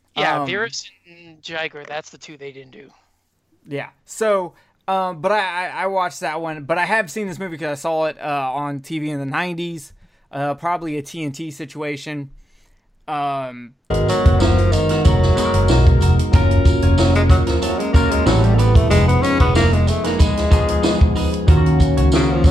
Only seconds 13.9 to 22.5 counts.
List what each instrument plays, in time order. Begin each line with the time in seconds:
Already playing: fingered electric bass G#1, tenor saxophone G#3, tine electric piano G#3 B3 D#4 F#4 A#4, french horn section G#3 B3 G#4 A#4
13.94 muted clean electric guitar stroke, closed hi-hat
14.08 tenor saxophone F#3, muted clean electric guitar stroke, closed hi-hat, tambourine
14.26 fingered electric bass F#1, clean electric guitar B3 F#4 B4, kick, closed hi-hat
14.40 tenor saxophone F3, clean electric guitar B3 F#4 A#4, snare, tambourine
14.58 closed hi-hat
14.72 tenor saxophone D#3, muted clean electric guitar stroke, closed hi-hat, tambourine
14.89 clean electric guitar B3 F#4 A#4, snare, closed hi-hat
15.04 fingered electric bass F1, tenor saxophone F#3, clean electric guitar B3 F#4 A#4, kick, closed hi-hat, tambourine
15.22 muted clean electric guitar stroke, snare
15.35 tine electric piano G#3 B3 D#4 F#4 G#4, clean electric guitar B3 F#4 B4, muted fingered electric bass stroke, closed hi-hat, tambourine
15.45 tine electric piano A#4
15.54 fingered electric bass F#1, muted clean electric guitar stroke, closed hi-hat
15.68 fingered electric bass B1, clean electric guitar B3 F#4 A#4, snare, tambourine
15.86 muted clean electric guitar stroke, kick, closed hi-hat
16.01 fingered electric bass F1, clean electric guitar B3 F#4 A#4, closed hi-hat, tambourine
16.19 muted clean electric guitar stroke, closed hi-hat
16.32 fingered electric bass F#1, tine electric piano F#3 A#3 C#4 F4 A#4, french horn section F#3 C#4 F4, clean electric guitar C#4 F4 A#4, kick, closed hi-hat, tambourine
16.51 muted clean electric guitar stroke, closed hi-hat
16.65 muted clean electric guitar stroke, kick, closed hi-hat, tambourine
16.82 fingered electric bass F1, clean electric guitar C#4 F4 C#5, closed hi-hat
16.98 tenor saxophone F#3, clean electric guitar C#4 F4 A#4, snare, tambourine
17.15 tenor saxophone G#3, closed hi-hat
17.30 tenor saxophone F#3, muted clean electric guitar stroke, kick, closed hi-hat, tambourine
17.47 tenor saxophone F3, clean electric guitar C#4 F4 A#4, snare, closed hi-hat
17.61 tenor saxophone F#3, clean electric guitar C#4 F4 A#4, closed hi-hat, tambourine
17.79 tenor saxophone G#3, muted clean electric guitar stroke, closed hi-hat
17.93 tine electric piano F#3 A#3 C#4 F4 A#4, tenor saxophone A#3, clean electric guitar C#4 F4 C#5, kick, closed hi-hat, tambourine
18.11 tenor saxophone G#3, muted clean electric guitar stroke, closed hi-hat
18.25 fingered electric bass A1, french horn section C3 A3 G4 B4, tenor saxophone F#3, tine electric piano G3 B3 C4 E4 A4, clean electric guitar C4 G4 B4, snare, tambourine
18.44 tenor saxophone G3, muted clean electric guitar stroke, closed hi-hat
18.54 tenor saxophone A#3 B3, clean electric guitar C4
18.59 clean electric guitar G4 B4, closed hi-hat, tambourine
18.75 tenor saxophone A3, kick, closed hi-hat
18.89 fingered electric bass F1, tine electric piano F3 G#3 B3 D#4 G#4, french horn section F3 B3 D#4 G#4, tenor saxophone G#3, clean electric guitar D#4 G#4 B4, closed hi-hat, tambourine
19.08 tenor saxophone B3, muted clean electric guitar stroke, closed hi-hat
19.22 tenor saxophone C#4, muted clean electric guitar stroke, closed hi-hat, tambourine
19.40 fingered electric bass F1, tenor saxophone B3, clean electric guitar D#4 G#4 C#5, kick, closed hi-hat
19.54 tenor saxophone A#3, clean electric guitar D#4 G#4 B4, snare, tambourine
19.73 tenor saxophone G#3, closed hi-hat
19.87 tenor saxophone A3, muted clean electric guitar stroke, closed hi-hat, tambourine
20.04 tenor saxophone A#3, clean electric guitar D#4 G#4 B4, snare, closed hi-hat
20.18 tenor saxophone G#3, clean electric guitar D#4 G#4 B4, kick, closed hi-hat, tambourine
20.36 muted clean electric guitar stroke, snare, closed hi-hat
20.50 tine electric piano F3 G#3 B3 D#4 G#4, clean electric guitar D#4 G#4 C#5, kick, closed hi-hat, tambourine
20.68 muted clean electric guitar stroke, closed hi-hat
20.83 clean electric guitar D#4 G#4 B4, snare, tambourine
21.01 muted clean electric guitar stroke, kick
21.16 clean electric guitar D#4 G#4 B4, open hi-hat, tambourine
21.33 muted clean electric guitar stroke, closed hi-hat
21.46 fingered electric bass D#2, tine electric piano D#3 F#3 A#3 C#4, french horn section D#3 A#3 C#4 F#4, clean electric guitar C#4 F#4 A#4, kick, closed hi-hat, tambourine
21.51 tine electric piano F4
21.57 tine electric piano F#4
21.65 muted clean electric guitar stroke, closed hi-hat
21.79 muted clean electric guitar stroke, kick, closed hi-hat, tambourine
21.97 fingered electric bass C#2, clean electric guitar C#4 F#4 C#5, closed hi-hat
22.12 tenor saxophone C#3, clean electric guitar C#4 F#4 A#4, snare, tambourine
22.32 tenor saxophone F3
22.44 tenor saxophone F#3, muted clean electric guitar stroke, kick, closed hi-hat, tambourine